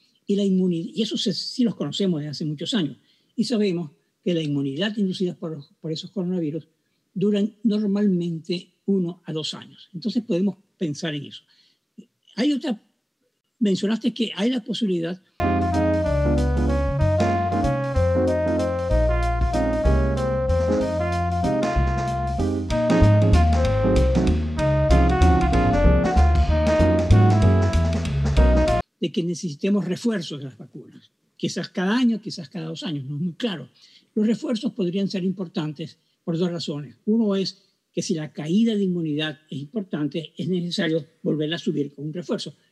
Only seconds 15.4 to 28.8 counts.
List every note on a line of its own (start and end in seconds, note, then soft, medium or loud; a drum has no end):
15.40 16.01 F2 medium
15.40 15.59 G#3 medium
15.40 15.59 C4 medium
15.40 15.60 D#4 medium
15.40 15.59 F4 medium
15.40 15.60 G4 medium
15.40 15.60 F5 medium
15.61 15.72 F4 medium
15.61 15.74 F5 medium
15.61 open hi-hat soft
15.72 15.91 G#3 soft
15.72 15.91 C4 soft
15.72 16.02 D#4 medium
15.72 15.92 D#4 soft
15.72 15.92 G#4 medium
15.72 16.06 D#5 medium
15.72 closed hi-hat soft
15.93 open hi-hat soft
16.04 16.84 C#2 medium
16.04 16.34 D4 medium
16.04 16.34 D5 medium
16.04 open hi-hat soft
16.25 16.36 G#3 medium
16.25 16.36 B3 medium
16.25 16.36 D4 medium
16.25 16.36 F4 medium
16.36 16.66 B3 medium
16.36 16.70 B4 medium
16.36 closed hi-hat soft
16.56 16.67 G#3 medium
16.56 16.68 B3 medium
16.56 16.68 D4 medium
16.56 16.68 F4 medium
16.56 open hi-hat soft
16.68 16.98 C#4 medium
16.68 17.01 C#5 medium
16.68 open hi-hat soft
16.88 17.00 C#3 medium
16.99 17.60 F#2 medium
16.99 17.18 D#4 medium
16.99 17.18 D#5 medium
16.99 open hi-hat soft
17.18 17.31 G#3 medium
17.18 17.31 A#3 medium
17.18 17.31 C#4 medium
17.18 17.48 F4 medium
17.18 17.32 F4 medium
17.18 17.49 F5 medium
17.18 snare medium
17.18 ride medium
17.50 17.63 G#3 medium
17.50 17.63 A#3 medium
17.50 17.63 C#4 medium
17.50 17.63 D#4 medium
17.50 17.62 F4 medium
17.50 17.62 F5 medium
17.50 open hi-hat soft
17.63 17.93 C3 medium
17.63 17.93 C#4 medium
17.63 17.96 C#5 medium
17.63 closed hi-hat soft
17.84 open hi-hat soft
17.94 18.87 F2 medium
17.94 18.24 C4 medium
17.94 18.28 C5 medium
17.94 open hi-hat soft
18.15 18.26 A3 medium
18.15 18.26 C4 medium
18.15 18.27 D#4 medium
18.15 18.27 F#4 medium
18.27 18.57 D#4 medium
18.27 18.60 D#5 medium
18.27 closed hi-hat soft
18.46 18.57 A3 medium
18.46 18.57 C4 medium
18.46 18.58 D#4 medium
18.46 18.58 F4 medium
18.46 open hi-hat soft
18.57 18.88 C4 medium
18.57 18.91 C5 medium
18.57 closed hi-hat soft
18.78 open hi-hat soft
18.90 19.81 A#1 medium
18.90 19.08 D#4 medium
18.90 19.08 D#5 medium
18.90 open hi-hat soft
19.08 19.39 F4 medium
19.22 closed hi-hat soft
19.41 19.52 F4 medium
19.41 19.53 F5 medium
19.41 kick soft
19.41 open hi-hat soft
19.53 19.71 G#3 medium
19.53 19.71 C4 medium
19.53 19.71 C#4 medium
19.53 19.83 D#4 medium
19.53 19.72 F4 medium
19.53 19.86 D#5 medium
19.53 closed hi-hat medium
19.73 open hi-hat soft
19.84 20.44 C2 medium
19.84 20.32 G#3 medium
19.84 20.32 A#3 medium
19.84 20.14 C#4 medium
19.84 20.33 E4 medium
19.84 20.33 G4 medium
19.84 20.15 C#5 medium
19.84 open hi-hat soft
20.16 20.46 C4 medium
20.16 20.48 C5 medium
20.16 closed hi-hat soft
20.48 20.78 E2 medium
20.48 20.78 C4 medium
20.48 20.78 C5 medium
20.48 open hi-hat soft
20.59 snare soft
20.68 20.79 G#3 medium
20.68 20.79 C4 medium
20.68 20.79 D#4 medium
20.68 20.79 G#4 medium
20.68 snare soft
20.80 21.39 F2 medium
20.80 20.98 D#4 medium
20.80 21.00 D#5 medium
20.80 open hi-hat soft
20.99 21.29 F4 medium
20.99 21.31 F5 medium
21.12 closed hi-hat soft
21.30 21.42 F4 medium
21.30 21.43 F5 medium
21.30 open hi-hat soft
21.43 21.73 C3 medium
21.43 21.60 G#3 medium
21.43 21.61 C4 medium
21.43 21.61 D#4 medium
21.43 21.61 G4 medium
21.43 21.64 D#5 medium
21.43 closed hi-hat soft
21.62 22.33 F4 medium
21.62 22.35 F5 medium
21.62 snare medium
21.62 ride medium
21.75 22.34 C2 medium
21.86 snare soft
21.97 snare soft
22.07 closed hi-hat soft
22.27 open hi-hat soft
22.38 22.68 F2 medium
22.38 22.55 G#3 medium
22.38 22.55 C4 medium
22.38 22.56 D#4 medium
22.38 22.56 G4 medium
22.38 open hi-hat soft
22.70 23.00 A#2 medium
22.70 22.87 D#4 medium
22.70 22.90 D#5 medium
22.70 ride medium
22.89 23.00 F3 medium
22.89 23.00 C4 medium
22.89 23.00 C#4 medium
22.89 23.19 D#4 medium
22.89 23.00 D#4 medium
22.89 23.01 G#4 medium
22.89 snare medium
22.89 ride medium
23.01 23.31 G#2 medium
23.01 hi-hat pedal medium
23.21 23.31 F3 medium
23.21 23.32 C4 medium
23.21 23.32 C#4 medium
23.21 23.32 D#4 medium
23.21 23.32 G#4 medium
23.21 ride soft
23.32 23.63 D#2 medium
23.32 23.42 F4 medium
23.32 23.44 F5 loud
23.32 hi-hat pedal medium
23.32 ride medium
23.52 24.12 C4 medium
23.52 24.12 C5 medium
23.52 snare medium
23.52 ride soft
23.63 23.94 G#1 medium
23.63 ride medium
23.83 23.94 F#3 medium
23.83 23.94 A3 medium
23.83 23.95 C4 medium
23.83 23.95 D#4 medium
23.83 23.95 G#4 medium
23.95 24.26 C2 medium
23.95 hi-hat pedal medium
23.95 ride medium
24.15 24.26 F#3 medium
24.15 24.26 A3 medium
24.15 24.26 C4 medium
24.15 24.26 D#4 medium
24.15 24.26 F#4 medium
24.15 snare soft
24.15 ride soft
24.27 24.57 D#2 medium
24.27 ride medium
24.58 24.88 C#2 medium
24.58 24.87 D#4 medium
24.58 24.91 D#5 medium
24.58 ride medium
24.89 25.20 C2 medium
24.89 25.07 F3 medium
24.89 25.07 C4 medium
24.89 25.08 C#4 medium
24.89 25.08 D#4 medium
24.89 25.08 F4 medium
24.89 25.08 G#4 medium
24.89 25.08 F5 medium
24.89 hi-hat pedal medium
24.89 ride medium
25.09 25.39 F#4 medium
25.09 25.42 F#5 loud
25.09 ride soft
25.20 25.31 D#2 medium
25.20 25.39 F3 medium
25.20 25.38 C4 medium
25.20 25.39 C#4 medium
25.20 25.39 D#4 medium
25.20 25.39 F4 medium
25.20 hi-hat pedal medium
25.20 ride medium
25.31 25.41 C#2 medium
25.41 25.52 C2 medium
25.41 25.46 F4 medium
25.41 25.47 F5 medium
25.41 ride soft
25.52 25.63 A#1 medium
25.52 25.70 F3 medium
25.52 25.70 A#3 medium
25.52 25.70 C4 medium
25.52 25.70 D4 medium
25.52 25.71 F4 medium
25.52 25.70 G#4 medium
25.52 25.71 F5 loud
25.52 ride medium
25.63 25.72 G#1 medium
25.72 25.83 F1 medium
25.72 26.01 D4 medium
25.72 26.02 D5 medium
25.72 snare soft
25.84 26.02 C2 medium
25.84 26.01 F3 medium
25.84 26.02 A#3 medium
25.84 26.02 C4 medium
25.84 26.02 D4 medium
25.84 26.02 G#4 medium
26.04 26.10 F#4 medium
26.04 26.09 F#5 medium
26.04 muted upright bass stroke soft
26.04 snare medium
26.16 26.46 D2 medium
26.16 26.40 F4 medium
26.16 26.40 F5 medium
26.16 snare medium
26.16 hi-hat pedal medium
26.35 kick medium
26.35 crash medium
26.48 26.78 D#2 medium
26.48 26.66 D#4 medium
26.48 26.66 D#5 medium
26.66 26.97 D#4 medium
26.66 26.97 D#5 medium
26.66 snare medium
26.66 ride medium
26.78 27.10 F2 medium
26.78 26.96 F#3 medium
26.78 26.97 A#3 medium
26.78 26.97 C#4 medium
26.78 26.97 D#4 medium
26.78 26.97 F4 medium
26.78 hi-hat pedal medium
26.98 snare soft
26.98 ride soft
27.10 27.41 G#2 loud
27.10 27.28 F#3 medium
27.10 27.28 A#3 medium
27.10 27.28 C#4 medium
27.10 27.28 D#4 medium
27.10 27.28 F4 medium
27.10 27.29 F#4 medium
27.10 27.31 F#5 medium
27.10 hi-hat pedal medium
27.10 ride medium
27.30 27.90 E4 medium
27.30 27.89 E5 medium
27.30 snare medium
27.30 ride soft
27.42 27.73 F#2 medium
27.42 27.59 F#3 medium
27.42 27.59 A#3 medium
27.42 27.60 C#4 medium
27.42 27.60 E4 medium
27.42 27.60 G#4 medium
27.42 ride medium
27.61 snare medium
27.73 28.04 E2 medium
27.73 hi-hat pedal medium
27.73 ride medium
27.84 snare soft
27.93 snare soft
27.93 ride soft
28.05 28.36 C#2 medium
28.05 ride medium
28.24 snare medium
28.36 28.67 B1 medium
28.36 28.54 F#3 medium
28.36 28.54 B3 medium
28.36 28.54 C#4 medium
28.36 28.54 D#4 medium
28.36 28.55 A#4 medium
28.36 28.55 D#5 loud
28.36 ride medium
28.55 28.66 D#4 medium
28.55 28.67 D#5 medium
28.55 snare soft
28.67 28.81 A#1 medium
28.67 28.81 F4 medium
28.67 28.81 F5 loud
28.67 hi-hat pedal medium
28.67 ride medium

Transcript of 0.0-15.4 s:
Y, la inmunidad, y eso sí los conocemos desde hace muchos años. Y sabemos que la inmunidad inducida por, por esos coronavirus duran normalmente uno a dos años. Entonces podemos pensar en eso. Hay otra, mencionaste que hay la posibilidad